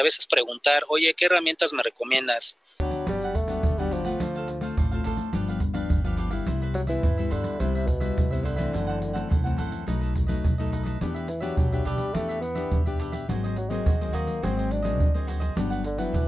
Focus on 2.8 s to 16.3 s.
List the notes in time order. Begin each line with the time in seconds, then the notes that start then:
Already playing: D3 F#3 B3 D4
2.80 D2 D4 G4 B4 F#5
2.91 pandeiro, shaker
3.07 G1 G2 F#3 G3 B3 D4 G4 B4 F#5, pandeiro, shaker, surdo
3.22 B4 F#5, pandeiro, shaker
3.26 G4
3.35 A3, muted cavaquinho stroke, pandeiro, shaker, surdo
3.48 F#3 B3 D4 G4 B4 F#5, pandeiro, shaker
3.63 G1 D3, pandeiro, shaker, surdo
3.78 F#3 G3 B3 D4 G4 B4 F#5, pandeiro, shaker
3.91 F3 D4 G4 B4 F#5, pandeiro, shaker
4.05 A3 C4 F4 G4 B4 F#5, pandeiro, shaker
4.20 D2 D3 D4 A4 C5 F5, pandeiro, shaker, surdo
4.35 A4 C5 F5, pandeiro, shaker
4.48 muted cavaquinho stroke, pandeiro, shaker
4.61 A3 C4 F4 A4 C5 F5, pandeiro, shaker
4.77 A1 A2 D4 A4 C5 F5, pandeiro, shaker, surdo
4.91 A3 C4 F4 A4 C5 F5, pandeiro, shaker
5.04 A1 D4 A4 C5 F5, pandeiro
5.17 pandeiro, shaker
5.33 G1 G2 F3 B3 D4 G4 B4 F5, pandeiro, shaker, surdo
5.48 G4 B4 F5, pandeiro, shaker
5.60 muted cavaquinho stroke, pandeiro, shaker, surdo
5.74 F3 B3 D4 G4 B4 F5, pandeiro, shaker
5.90 G1 D3, pandeiro, shaker, surdo
6.04 F3 B3 D4 G4 B4 F5, pandeiro, shaker
6.17 D4 G4 B4 F5, pandeiro
6.30 G3 B3 E4 G4 B4 F5, pandeiro, shaker
6.47 C2 C3 E4 B4 C5 E5, pandeiro, shaker, surdo
6.61 B4 C5 E5, pandeiro, shaker
6.74 F#3, muted cavaquinho stroke, pandeiro
6.87 E3 G3 B3 E4 B4 C5 E5, pandeiro, shaker
7.03 G2 E4 B4 C5 E5, pandeiro, shaker, surdo
7.18 G3 B3 E4 B4 C5 E5, pandeiro, shaker
7.30 G2 D3 E4 B4 C5 E5, pandeiro, shaker
7.44 pandeiro, shaker
7.59 C2 C3 G3 B3 E4 B4 C5 E5, pandeiro, shaker, surdo
7.75 B4 C5 E5, pandeiro, shaker
7.87 B2, muted cavaquinho stroke, pandeiro, shaker, surdo
8.00 G3 B3 E4 B4 C5 E5, pandeiro, shaker
8.17 C2 G2, pandeiro, shaker, surdo
8.31 C3 G3 B3 E4 B4 C5 E5, pandeiro, shaker
8.43 D3 E4 B4 C5 E5, pandeiro, shaker
8.56 E3 A3 B4 C5 E5, pandeiro, shaker
8.60 C4
8.72 F#1 F#2 E4 A4 C5 F#5, pandeiro, shaker, surdo
8.87 A4 C5 F#5, pandeiro, shaker
8.99 muted cavaquinho stroke, pandeiro, shaker
9.13 E3 A3 C4 A4 C5 F#5, pandeiro, shaker
9.29 C2 F#2 E4 A4 C5 F#5, pandeiro, shaker, surdo
9.44 E3 A3 C4 A4 C5 F#5, pandeiro, shaker
9.57 A1 E4 A4 C5 F#5, pandeiro, shaker
9.72 pandeiro, shaker
9.86 B1 B2 F#3 A3 D#4 A4 B4 D#5, pandeiro, shaker, surdo
10.01 A4 B4 D#5, pandeiro, shaker
10.14 muted cavaquinho stroke, pandeiro, shaker, surdo
10.27 F#3 A3 D#4 A4 B4 D#5, pandeiro, shaker
10.44 B1 F#2, pandeiro, shaker, surdo
10.58 F#3 A3 D#4 A4 B4 D#5, pandeiro, shaker
10.71 D#4 A4 B4 D#5, pandeiro, shaker
10.83 A4 B4 D#5, pandeiro, shaker
11.00 E2 E3 B3 D4 G4 B4 E5, pandeiro, shaker, surdo
11.14 G4 B4 E5, pandeiro, shaker
11.28 E3, muted cavaquinho stroke, pandeiro, shaker
11.40 F#3 B3 D4 G4 B4 E5, pandeiro, shaker
11.57 B1 B2 D4 G4 B4 E5, pandeiro, shaker, surdo
11.72 B3 D4 G4 B4 E5, pandeiro, shaker
11.84 B1 G3 D4 G4 B4 E5, pandeiro, shaker
11.98 pandeiro, shaker
12.13 E2 E3 A3 B3 D4 G4 B4 E5, pandeiro, shaker, surdo
12.29 G4 B4 E5, pandeiro, shaker
12.41 B3, muted cavaquinho stroke, pandeiro, shaker
12.55 B3 D4 G4 B4 E5, pandeiro, shaker
12.72 E2 B2, pandeiro, shaker, surdo
12.86 B3 D4 G4 B4 E5, pandeiro, shaker
12.99 D4 G4 B4 E5, pandeiro
13.12 G4 B4 E5, pandeiro, shaker
13.28 G#1 G#2 F#3 A#3 C4 F#4 G#4 C5 D#5, pandeiro, shaker, surdo
13.44 G#4 C5 D#5, pandeiro, shaker
13.56 F#3, muted cavaquinho stroke, pandeiro, shaker
13.69 F#3 G#3 A#3 C4 G#4 C5 D#5, pandeiro, shaker
13.86 D#2 D#3 F#4 G#4 C5 D#5, pandeiro, shaker, surdo
14.01 F#3 A#3 C4 G#4 C5 D#5, pandeiro, shaker
14.12 D#2 A#3 F#4 G#4 C5 D#5, pandeiro
14.27 pandeiro, shaker
14.42 G#1 G#2 F#3 A#3 C4 F#4 G#4 C5 D#5, pandeiro, shaker, surdo
14.57 G#4 C5 D#5, pandeiro, shaker
14.70 D4, muted cavaquinho stroke, pandeiro, shaker
14.82 F#3 A#3 C4 G#4 C5 D#5, pandeiro, shaker
15.00 D2, pandeiro, shaker, surdo
15.14 F#3 A#3 C4 G#4 C5 D#5, pandeiro, shaker
15.27 F#4 G#4 C5 D#5, pandeiro, shaker
15.40 G#4 C5 D#5, pandeiro, shaker
15.55 G1 G2 F#3 B3 D4 G4 B4 F#5, pandeiro, shaker, surdo
15.70 G4 B4 F#5, pandeiro, shaker
15.84 D3, muted cavaquinho stroke, pandeiro
15.98 E3 F#3 B3 D4 G4 B4 F#5, pandeiro, shaker
16.13 D2 D3 D4 G4 B4 F#5, pandeiro, shaker, surdo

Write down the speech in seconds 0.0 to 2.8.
A veces preguntar, oye, ¿qué herramientas me recomiendas?